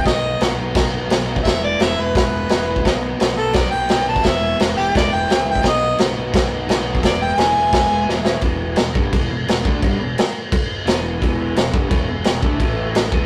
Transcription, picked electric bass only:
0.05 B1
0.41 B1
0.58 B1
0.75 B1
0.92 B1
1.10 B1
1.44 E1
1.80 E1
1.98 E1
2.15 E1
2.31 E1
2.52 E1
2.84 B1
3.21 B1
3.36 B1
3.54 B1
3.73 B1
3.90 B1
4.25 E1
4.60 E1
4.76 E1
4.95 E1
5.13 E1
5.31 C#2
5.64 B1
6.00 B1
6.17 B1
6.33 B1
6.51 B1
6.68 B1
7.02 E1
7.37 E1
7.55 E1
7.73 E1
7.91 E1
8.08 E1
8.42 E1
8.77 E1
8.95 G1
9.13 E1
9.31 E1
9.47 E1
9.66 D2
9.82 G1
10.00 E1
10.86 E1
11.22 E1
11.56 E1
11.74 G1
11.90 E1
12.09 E1
12.26 E1
12.42 D2
12.59 A1
13.12 E1

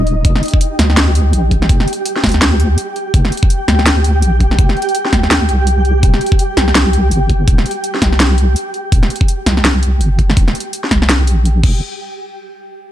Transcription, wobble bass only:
Already playing: D#1
0.25 F1
0.79 D2
1.33 A#1
1.69 F1
2.24 D2
3.14 F1
3.68 D2
4.23 A#1
4.59 F1
5.13 D2
5.49 C2
6.03 D#1
6.57 C2
7.11 G1
7.48 D#1
8.02 C2
8.92 D#1
9.46 C2
10.01 G1
10.37 D#1
10.91 C2
11.27 A#1
11.63 F1

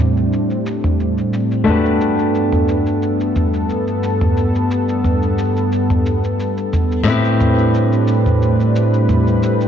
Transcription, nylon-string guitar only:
Already playing: A2 C4 E4 G4 B4
1.64 A3 D4 F#4
1.69 G4 B4
7.03 A2 C4 E4
7.08 G4 B4

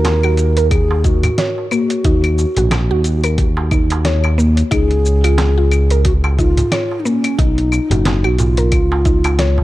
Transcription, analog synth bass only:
Already playing: D#2
2.04 D#2
2.57 A#1
2.91 D#2
4.72 C#2
7.39 B1
7.90 F#1
8.24 B1
8.72 C#2

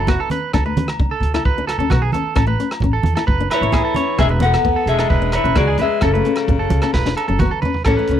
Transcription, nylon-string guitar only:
0.08 B3
0.31 C#4
0.54 D4
0.66 A3
0.77 C#4
1.00 D4
1.34 E4
1.58 D4
1.80 C#4
1.92 B3
2.15 C#4
2.36 C#4
2.47 A3
2.60 C#4
2.84 C#4
3.17 E4
3.40 D4
3.63 muted nylon-string guitar stroke
3.73 B3
3.96 C#4
4.18 B3
4.29 G#3
4.41 B3
4.65 B3
4.99 E4
5.22 D4
5.45 C#4
5.56 B3
5.79 C#4
6.01 C#4
6.15 A3
6.26 C#4
6.49 C#4
6.83 C#4
7.06 D4
7.29 C#4
7.42 B3
7.65 C#4
7.87 C#4
7.99 A3
8.11 C#4

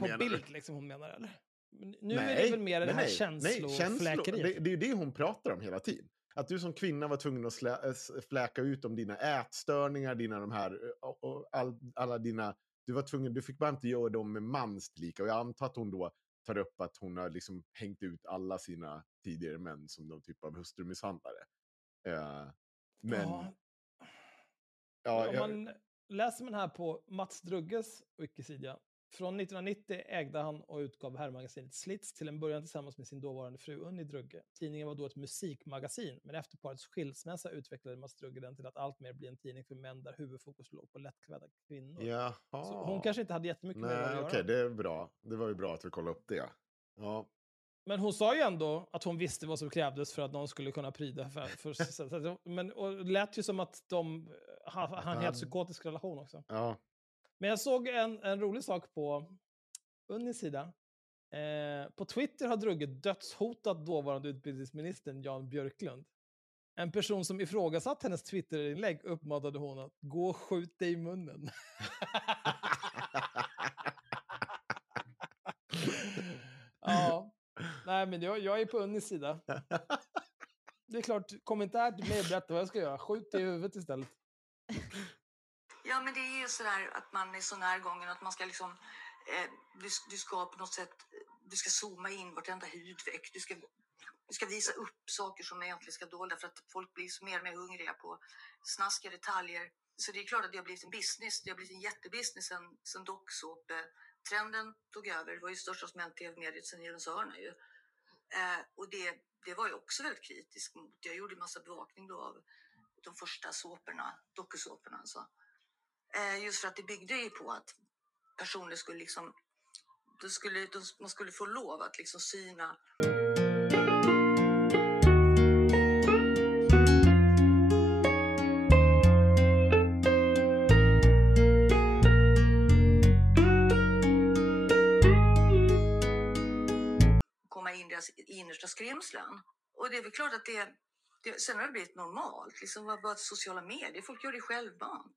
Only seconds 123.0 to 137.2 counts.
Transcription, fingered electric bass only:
125.03 D#2
126.69 D#2
127.03 F2
128.69 D#2
129.03 F2
130.69 A1
131.03 A#1
132.02 A#1
132.69 F1
133.02 F#1
135.02 G#1
137.00 A1

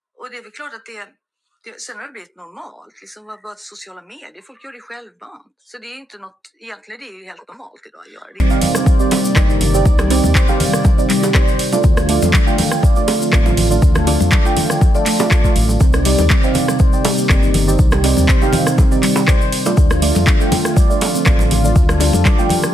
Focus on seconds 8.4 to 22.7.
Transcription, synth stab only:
8.50 C4 D#4 G4 F5
9.00 C4 D#4 G4 D5
9.36 C4 D#4 G4 D5
9.74 C4 D#4 G4 D5
10.11 C4 D#4 G4 D5
10.49 C4 D#4 G4 F5
10.98 C4 D#4 G4 D5
11.34 C4 D#4 G4 D5
11.72 A3 D4 F4 D5
12.09 A3 D4 F4 D5
12.47 A3 D4 F4 G5
12.96 A3 D4 F4 D5
13.33 A3 D4 F4 D5
13.71 A3 D4 F4 D5
14.07 A3 D4 F4 D5
14.45 A3 D4 F4 G5
14.95 A3 D4 F4 D5
15.20 A3 D4 F4 D5
15.44 A3 D4 F4 D5
16.05 C4 D#4 G4 D5
16.44 C4 D#4 G4 F5
16.93 C4 D#4 G4 D5
17.30 C4 D#4 G4 D5
17.68 C4 D#4 G4 D5
18.04 C4 D#4 G4 D5
18.42 C4 D#4 G4 F5
18.92 C4 D#4 G4 D5
19.28 C4 D#4 G4 D5
19.66 A3 D4 F4 D5
20.02 A3 D4 F4 D5
20.40 A3 D4 F4 G5
20.90 A3 D4 F4 D5
21.26 A3 D4 F4 D5
21.64 A3 D4 F4 D5
22.01 A3 D4 F4 D5
22.38 A3 D4 F4 G5

